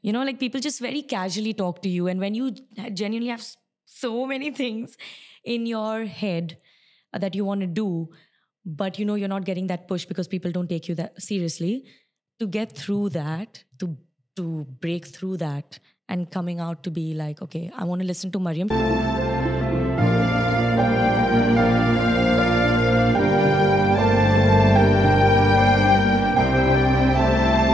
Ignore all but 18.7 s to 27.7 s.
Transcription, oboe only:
18.70 19.59 A5 medium
19.97 20.74 F5 medium
20.77 21.59 G5 loud
21.57 23.19 F5 loud
23.18 23.98 G5 loud
23.96 24.78 A5 loud
24.77 26.36 G5 loud
26.36 26.89 G5 medium
27.17 27.74 A5 loud

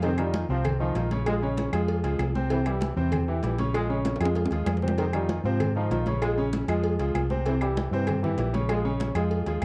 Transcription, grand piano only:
0.04 0.16 C3 medium
0.04 0.16 C4 medium
0.04 0.16 C5 medium
0.19 0.44 D#3 medium
0.19 0.44 D#4 medium
0.19 0.44 F4 medium
0.50 0.75 C3 medium
0.50 0.75 C4 medium
0.50 0.75 C5 medium
0.80 0.93 D#3 medium
0.80 0.93 D#4 medium
0.80 0.93 F4 medium
0.96 1.09 D#3 medium
0.96 1.09 D#4 medium
0.96 1.09 F4 medium
1.12 1.24 C#3 medium
1.12 1.24 C#4 medium
1.12 1.24 C#5 medium
1.27 1.40 F3 medium
1.27 1.40 F4 medium
1.27 1.40 G#4 medium
1.42 1.68 C#3 medium
1.42 1.68 C#4 medium
1.42 1.68 C#5 medium
1.73 1.98 F3 medium
1.73 1.99 F4 medium
1.73 1.99 G#4 medium
2.04 2.29 F3 medium
2.04 2.30 F4 medium
2.04 2.30 G#4 medium
2.35 2.48 C3 medium
2.35 2.48 C4 medium
2.35 2.48 C5 medium
2.51 2.63 C3 medium
2.51 2.64 C4 medium
2.51 2.64 C5 medium
2.66 2.91 E3 medium
2.66 2.91 E4 medium
2.66 2.92 G4 medium
2.96 3.22 C3 medium
2.96 3.22 C4 medium
2.96 3.22 C5 medium
3.28 3.40 E3 medium
3.28 3.41 E4 medium
3.28 3.41 G4 medium
3.43 3.56 E3 medium
3.43 3.56 E4 medium
3.43 3.56 G4 medium
3.59 3.71 C#3 medium
3.59 3.72 C#4 medium
3.59 3.72 C#5 medium
3.74 3.87 F3 medium
3.74 3.87 F4 medium
3.74 3.87 G#4 medium
3.89 4.15 C#3 medium
3.89 4.15 C#4 medium
3.89 4.15 C#5 medium
4.20 4.46 F3 medium
4.20 4.46 F4 medium
4.20 4.46 G#4 medium
4.52 4.77 F3 medium
4.52 4.77 F4 medium
4.52 4.78 G#4 medium
4.82 4.95 C3 medium
4.82 4.95 C4 medium
4.82 4.96 C5 medium
4.98 5.11 C3 medium
4.98 5.11 C4 medium
4.98 5.11 C5 medium
5.14 5.39 D#3 medium
5.14 5.39 D#4 medium
5.14 5.39 F4 medium
5.45 5.70 C3 medium
5.45 5.70 C4 medium
5.45 5.70 C5 medium
5.76 5.88 D#3 medium
5.76 5.89 D#4 medium
5.76 5.89 F4 medium
5.91 6.04 D#3 medium
5.91 6.04 D#4 medium
5.91 6.04 F4 medium
6.07 6.19 C#3 medium
6.07 6.19 C#4 medium
6.07 6.19 C#5 medium
6.22 6.34 F3 medium
6.22 6.34 F4 medium
6.22 6.35 G#4 medium
6.37 6.63 C#3 medium
6.37 6.63 C#4 medium
6.37 6.63 C#5 medium
6.69 6.94 F3 medium
6.69 6.94 F4 medium
6.69 6.94 G#4 medium
7.00 7.25 F3 medium
7.00 7.25 F4 medium
7.00 7.25 G#4 medium
7.30 7.43 C3 medium
7.30 7.43 C4 medium
7.30 7.43 C5 medium
7.46 7.58 C3 medium
7.46 7.58 C4 medium
7.46 7.59 C5 medium
7.62 7.87 E3 medium
7.62 7.87 E4 medium
7.62 7.87 G4 medium
7.93 8.18 C3 medium
7.93 8.18 C4 medium
7.93 8.18 C5 medium
8.23 8.36 E3 medium
8.23 8.36 E4 medium
8.23 8.36 G4 medium
8.38 8.51 E3 medium
8.38 8.51 E4 medium
8.38 8.51 G4 medium
8.53 8.66 C#3 medium
8.53 8.66 C#4 medium
8.53 8.67 C#5 medium
8.69 8.82 F3 medium
8.69 8.82 F4 medium
8.69 8.82 G#4 medium
8.85 9.10 C#3 medium
8.85 9.10 C#4 medium
8.85 9.10 C#5 medium
9.16 9.41 F3 medium
9.16 9.41 F4 medium
9.16 9.42 G#4 medium
9.47 9.64 F3 medium
9.47 9.64 F4 medium
9.47 9.64 G#4 medium

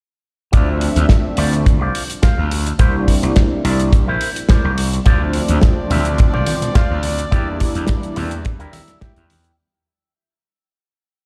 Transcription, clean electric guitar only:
0.52 0.68 F4 loud
0.52 0.68 C5 medium
0.52 0.68 D5 loud
0.80 muted clean electric guitar stroke soft
1.24 muted clean electric guitar stroke soft
1.37 1.53 F4 medium
1.37 1.53 C5 medium
1.37 1.53 D5 medium
1.66 muted clean electric guitar stroke soft
1.81 2.02 F4 loud
1.81 2.02 C5 medium
1.81 2.02 D5 loud
2.22 2.44 F4 medium
2.22 2.45 C5 medium
2.22 2.45 F5 medium
2.66 muted clean electric guitar stroke soft
2.79 2.94 E4 medium
2.79 2.94 A#4 medium
2.79 2.95 C5 loud
3.08 muted clean electric guitar stroke soft
3.50 muted clean electric guitar stroke soft
3.64 3.79 E4 medium
3.64 3.80 A#4 medium
3.64 3.80 D5 medium
3.92 muted clean electric guitar stroke soft
4.08 4.29 E4 loud
4.08 4.29 A#4 medium
4.08 4.29 C5 loud
4.49 4.71 E4 medium
4.49 4.71 A#4 medium
4.49 4.71 C5 medium
4.49 4.92 D5 medium
4.93 muted clean electric guitar stroke soft
5.05 5.21 F4 loud
5.05 5.21 C5 loud
5.05 5.21 D5 loud
5.34 muted clean electric guitar stroke soft
5.78 muted clean electric guitar stroke soft
5.90 6.06 F4 medium
5.90 6.06 C5 medium
5.90 6.06 E5 medium
6.18 muted clean electric guitar stroke soft
6.33 6.54 F4 loud
6.33 6.55 C5 loud
6.33 6.55 D5 medium
6.74 6.97 F4 medium
6.74 6.97 C5 medium
6.74 6.97 F5 medium
7.18 muted clean electric guitar stroke soft
7.31 7.47 E4 loud
7.31 7.47 G4 medium
7.31 7.47 D5 loud
7.60 muted clean electric guitar stroke soft
8.03 muted clean electric guitar stroke soft
8.16 8.32 E4 medium
8.16 8.32 G4 medium
8.16 8.32 A4 medium
8.44 muted clean electric guitar stroke soft
8.59 8.73 E4 loud
8.59 8.81 G4 medium
8.59 8.81 A#4 loud
8.73 9.00 E5 medium
9.01 9.23 E4 medium
9.01 9.23 G4 medium
9.01 9.24 E5 loud
9.01 9.54 G5 medium
9.44 muted clean electric guitar stroke soft

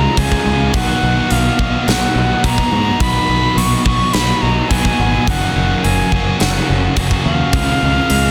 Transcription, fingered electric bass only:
0.17 0.34 C#2 medium
0.46 0.74 C#2 medium
0.74 0.91 B1 loud
1.03 1.20 B1 medium
1.31 1.48 B1 medium
1.59 1.76 B1 medium
1.88 2.05 B1 medium
2.15 2.33 B1 medium
2.44 2.61 B1 medium
2.72 2.89 G#2 medium
3.00 3.18 B1 medium
3.29 3.46 B1 medium
3.57 3.74 B1 medium
3.85 4.03 B1 medium
4.14 4.31 B1 medium
4.42 4.59 B1 medium
4.71 4.88 B1 medium
4.99 5.16 G#1 medium
5.27 5.44 F#1 loud
5.56 5.73 F#1 medium
5.84 6.01 F#1 medium
6.12 6.29 F#1 medium
6.41 6.58 F#1 medium
6.70 6.86 F#1 medium
6.97 7.14 F#1 medium
7.25 7.42 D#2 medium
7.53 7.70 C#2 loud
7.82 7.99 C#2 medium
8.10 8.27 C#2 medium

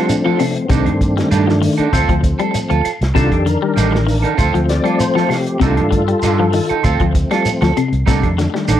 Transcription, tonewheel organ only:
0.00 0.66 F3 soft
0.00 0.66 A3 soft
0.00 0.53 C4 medium
0.09 0.24 D4 medium
0.25 0.39 F4 medium
0.39 0.54 D4 medium
0.54 0.69 C4 medium
0.65 1.88 D#3 medium
0.65 0.69 B3 medium
0.69 1.89 A3 soft
0.69 1.30 C4 loud
0.69 1.89 D4 medium
1.93 2.81 F3 medium
1.93 2.81 A3 medium
1.93 2.81 C4 medium
3.14 4.34 D#3 medium
3.14 4.35 D4 medium
3.14 3.31 F4 loud
3.14 3.41 A4 medium
3.33 3.47 G4 medium
3.42 3.46 A4 medium
3.47 4.36 A#4 loud
4.39 5.58 F3 medium
4.39 5.58 A3 soft
4.39 5.58 C4 medium
4.69 4.99 D5 medium
5.01 5.30 C5 medium
5.32 5.62 G4 medium
5.61 6.03 D#3 medium
5.61 6.03 A3 soft
5.61 6.04 D4 medium
5.61 6.81 F4 medium
5.61 6.81 A4 loud
6.83 7.72 F3 medium
6.83 7.72 A3 soft
6.83 7.72 C4 medium
8.07 8.80 D#3 medium
8.07 8.80 A3 medium
8.07 8.64 D4 medium
8.65 8.69 D4 medium
8.69 8.80 D#4 loud

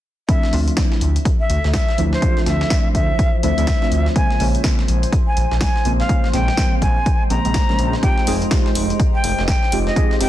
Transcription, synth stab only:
0.28 0.50 F3 medium
0.28 0.50 A3 medium
0.28 0.51 C4 medium
0.28 0.51 D4 medium
0.28 0.51 E4 loud
0.52 0.73 F3 medium
0.52 0.73 A3 medium
0.52 0.73 C4 medium
0.52 0.73 D4 medium
0.52 0.73 F4 loud
0.76 1.95 F3 medium
0.76 1.96 A3 medium
0.76 1.96 C4 medium
0.76 1.96 D4 medium
0.76 1.96 E4 medium
1.98 2.20 F3 medium
1.98 2.20 A3 medium
1.98 2.20 C4 medium
1.98 2.20 D4 medium
1.98 2.20 E4 medium
2.22 2.44 F3 medium
2.22 2.44 A3 medium
2.22 2.44 C4 medium
2.22 2.44 D4 medium
2.22 2.44 F4 loud
2.46 2.61 F3 medium
2.46 2.61 A3 medium
2.46 2.61 C4 medium
2.46 2.61 D4 medium
2.46 2.61 E4 medium
2.70 3.41 F3 medium
2.70 3.41 A3 medium
2.70 3.41 C4 medium
2.70 3.41 D4 medium
2.70 3.41 E4 loud
3.43 3.55 F3 medium
3.43 3.56 A3 medium
3.43 3.56 C4 medium
3.43 3.56 D4 medium
3.43 3.56 E4 loud
3.58 3.78 F3 medium
3.58 3.78 A3 medium
3.58 3.79 C4 medium
3.58 3.79 D4 medium
3.58 3.79 E4 loud
3.82 4.13 F3 medium
3.82 4.13 A3 medium
3.82 4.13 C4 medium
3.82 4.14 D4 medium
3.82 4.14 F4 medium
4.15 4.37 C#3 medium
4.15 4.38 F3 medium
4.15 4.38 G#3 medium
4.15 4.38 A#3 medium
4.15 4.38 C4 loud
4.40 4.60 C#3 medium
4.40 4.60 F3 medium
4.40 4.60 G#3 medium
4.40 4.60 A#3 medium
4.40 4.60 C#4 loud
4.63 5.82 C#3 medium
4.63 5.83 F3 medium
4.63 5.83 A#3 medium
4.63 5.83 C4 medium
5.85 6.07 C#3 medium
5.85 6.07 F3 medium
5.85 6.07 G#3 medium
5.85 6.07 A#3 medium
5.85 6.07 C4 medium
6.09 6.31 C#3 loud
6.09 6.31 F3 medium
6.09 6.31 G#3 medium
6.09 6.31 A#3 medium
6.09 6.31 C#4 loud
6.33 6.48 C#3 medium
6.33 6.48 F3 medium
6.33 6.48 G#3 medium
6.33 6.48 A#3 medium
6.33 6.48 C4 medium
6.57 7.28 C#3 medium
6.57 7.28 F3 medium
6.57 7.28 G#3 medium
6.57 7.28 A#3 medium
6.57 7.28 C4 loud
7.30 7.43 C#3 medium
7.30 7.43 F3 medium
7.30 7.43 G#3 medium
7.30 7.43 A#3 medium
7.30 7.43 C4 loud
7.45 7.65 C#3 medium
7.45 7.66 F3 medium
7.45 7.66 G#3 medium
7.45 7.66 A#3 medium
7.45 7.66 C4 loud
7.69 8.00 C#3 medium
7.69 8.01 F3 medium
7.69 8.01 G#3 medium
7.69 8.01 A#3 medium
7.69 8.01 C#4 medium
8.03 8.25 G#3 medium
8.03 8.25 C4 medium
8.03 8.25 D#4 medium
8.03 8.25 F4 medium
8.03 8.25 G4 loud
8.27 8.47 G#3 medium
8.27 8.47 C4 medium
8.27 8.47 D#4 medium
8.27 8.47 F4 medium
8.27 8.47 G#4 loud
8.50 9.70 G#3 medium
8.50 9.70 C4 medium
8.50 9.70 D#4 medium
8.50 9.70 F4 medium
8.50 9.70 G4 medium
9.72 9.94 G#3 medium
9.72 9.94 C4 medium
9.72 9.94 D#4 medium
9.72 9.94 F4 medium
9.72 9.94 G4 medium
9.96 10.18 G#3 medium
9.96 10.18 C4 medium
9.96 10.18 D#4 medium
9.96 10.18 F4 medium
9.96 10.19 G#4 loud
10.20 10.29 G#3 medium
10.20 10.29 C4 medium
10.20 10.29 D#4 medium
10.20 10.29 F4 medium
10.20 10.29 G4 medium

